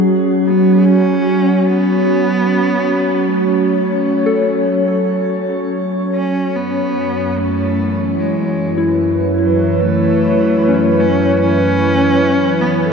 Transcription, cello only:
\new Staff \with { instrumentName = "Cello" } { \time 4/4 \key fis \minor \tempo 4 = 74 r8 b8 cis'4 b2 | a2. r8 cis'8 | b4 a4 gis4 r8 fis8 | a4. cis'8 cis'4. b8 | }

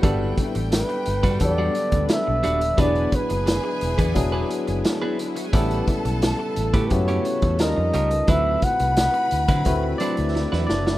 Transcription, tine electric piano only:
\new Staff \with { instrumentName = "Tine electric piano" } { \time 4/4 \key g \major \tempo 4 = 87 << { r1 | r1 | r1 | r2 r8 <d' d''>4 <d' d''>8 | } \\ { <g b d' a'>4. r8 <fis g b d' a'>4. r8 | <fis b d' e' g' gis'>4. r8 <fis b d' e' gis'>4. r8 | <g b cis' e' a'>4. r8 <b cis' e' fis' g'>4 <g des' ees' f' bes'>4 | <a c' e' fis' b'>4. r8 <a c' e' fis' b'>4. r8 | } >> }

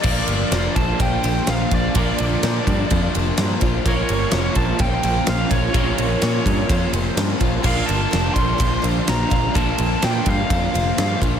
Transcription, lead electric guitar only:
\new Staff \with { instrumentName = "Lead electric guitar" } { \time 4/4 \key bes \lydian \tempo 4 = 126 d''4. a''8 g''4 f''8 d''8~ | d''2~ d''8 r4. | des''4. a''8 g''4 f''8 des''8~ | des''2~ des''8 r4. |
f''8 a''4 c'''4 r8 bes''4 | a''4 g''8 f''2 r8 | }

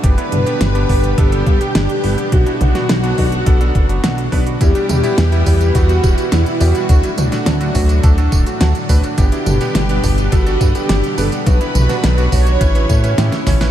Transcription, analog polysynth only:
\new Staff \with { instrumentName = "Analog polysynth" } { \time 4/4 \key g \lydian \tempo 4 = 105 b'2 g'2 | fis'8 fis'2. r8 | g'2 fis'4 e'8 fis'8~ | fis'4 r2. |
g'2 fis'8. g'8. a'8 | b'4. cis''2 r8 | }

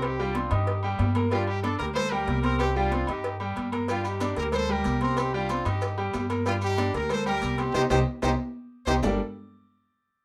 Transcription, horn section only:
\new Staff \with { instrumentName = "Horn section" } { \time 4/4 \key g \minor \tempo 4 = 187 <ees' g'>8 <d' f'>4 <ees' g'>4 r4. | <d' f'>8 <ees' g'>8 <d' a'>8 <g' bes'>8 <a' c''>8 <g' bes'>4 <g' bes'>8 | <ees' g'>8 <d' f'>4 <ees' g'>4 r4. | <d' f'>8 <ees' g'>4 <g' bes'>8 <a' c''>8 <g' bes'>4 <g' bes'>8 |
<ees' g'>8 <d' f'>4 <ees' g'>4 r4. | <d' f'>8 <ees' g'>4 <g' bes'>8 <a' c''>8 <g' bes'>4 <ees' g'>8 | <ees' g' c''>8 <ees' g' c''>8 r8 <ees' g' c''>8 r4. <ees' g' c''>8 | r1 | }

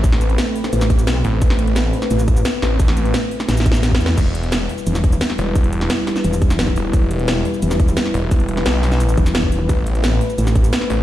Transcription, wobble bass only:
\new Staff \with { instrumentName = "Wobble bass" } { \clef bass \time 4/4 \key e \minor \tempo 4 = 174 r2 a,,4 b,,8 r8 | r2 a,,4 r4 | r2 a,,4 a,,8 e,8 | r2 e,,4 r4 |
r2 e,,4 f,,8 r8 | r2 e,,4 r4 | r2 r8 e,,4. | r2 a,,4 r4 | }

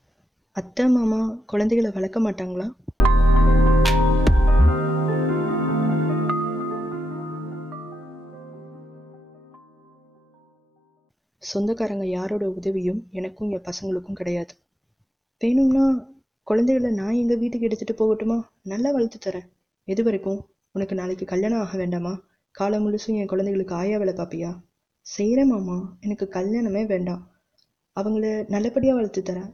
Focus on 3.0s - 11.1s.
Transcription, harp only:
\new Staff \with { instrumentName = "Harp" } { \time 4/4 \key ees \lydian \tempo 4 = 148 <c' ees' g' ees'' g''>4 c''8 g'8 ees'8 c'8 g''8 ees''8 | f''4 a'8 f'8 ees'8 a8 f''8 ees''8 | f''4 a'8 f'8 ees'8 a8 f''8 ees''8 | g''4 c''8 g'8 ees'8 c'8 g''8 ees''8 |
g''4 c''8 g'8 ees'8 c'8 g''8 ees''8 | }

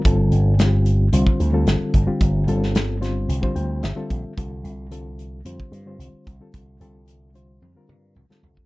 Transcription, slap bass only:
\new Staff \with { instrumentName = "Slap bass" } { \clef bass \time 4/4 \key c \mixolydian \tempo 4 = 111 g,,8 g,,4. c,16 r16 d,8 g,,16 r16 g,,16 r16 | g,,8 g,,4. c,16 r16 d,8 g,,16 r16 bes,,16 r16 | c,8 c,4. f,16 r16 g,8 c,16 r16 c,16 r16 | c,8 c,4. f,16 r16 g,8 c,16 r16 c,16 r16 | }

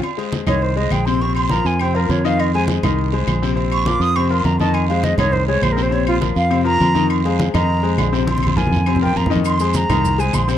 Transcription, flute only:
\new Staff \with { instrumentName = "Flute" } { \time 4/4 \key bes \dorian \tempo 4 = 204 r4. des''8 c''8 ees''8 g''8 c'''8 | des'''8 c'''8 bes''8 aes''8 g''8 bes'8 des''8 f''8 | ees''8 aes''8 r2. | r8 des'''8 d'''8 ees'''8 des'''8 c'''8 bes''8 a''8 |
aes''8 f''8 ees''8 des''8 c''8 des''8 \tuplet 3/2 { c''8 bes'8 c''8 } | des''8 f'8 r8 f''4 bes''4. | r8 f''4 bes''4. r4 | c'''4 aes''4. g''8 bes''8 r8 |
c'''4 bes''4. aes''8 c'''8 r8 | }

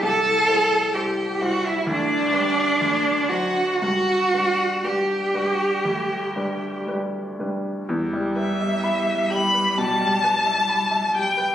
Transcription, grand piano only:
\new Staff \with { instrumentName = "Grand piano" } { \time 4/4 \key g \major \tempo 4 = 64 c,8 <g e' c''>8 <g e' c''>8 <g e' c''>8 d,8 <g d' b'>8 d,8 <fis d' c''>8 | g,8 <g d' b'>8 <g d' b'>8 <g d' b'>8 d,8 <g d' b'>8 <g d' b'>8 <g d' b'>8 | \key e \minor e,16 g16 b'16 e''16 b''16 e''16 g'16 b'16 b,16 g16 b'16 e''16 b''16 e''16 g'16 b'16 | }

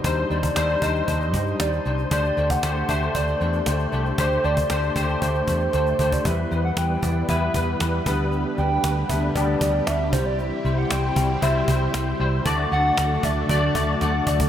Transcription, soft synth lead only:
\new Staff \with { instrumentName = "Soft synth lead" } { \time 4/4 \key d \mixolydian \tempo 4 = 116 c''8 d''8 d''8 ees''8 ees''4 d''8. r16 | d''8. fis''8. e''8 d''4. r8 | c''8 d''8 d''4 c''4. c''16 d''16 | e''8. fis''16 g''4 e''4. r8 |
r8 g''4 e''8 d''8 d''8 e''8 c''16 d''16 | e''8. fis''16 g''4 e''4. r8 | r8 fis''4 e''8 d''8 e''8 fis''8 d''8 | }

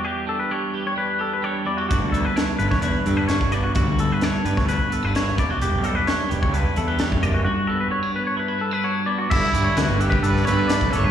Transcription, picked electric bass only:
\new Staff \with { instrumentName = "Picked electric bass" } { \clef bass \time 4/4 \key g \lydian \tempo 4 = 130 r1 | g,,16 d,8 r8. g,,16 e,8 r16 g,8. g,,8. | d,16 d,8 r8. g,16 d,8 r8 g,,8. e,,16 r16 | e,,16 b,,8 r8. e,,16 cis,8 r16 e,8. fis,,8. |
r1 | g,,16 r16 g,16 r16 d,16 g,,8 r16 g,8 g,8. b,,16 g,,16 g,16 | }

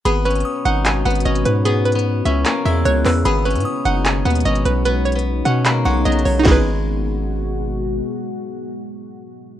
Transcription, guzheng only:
\new Staff \with { instrumentName = "Guzheng" } { \time 4/4 \key gis \minor \tempo 4 = 150 b8 cis'8 r8 dis'4 b8 cis'8 r8 | b8. b8. cis'8 ais8 gis4. | b8 cis'8 r8 dis'4 b8 cis'8 r8 | b8. b8. cis'8 ais8 gis8 fis8 r8 |
gis2. r4 | r1 | }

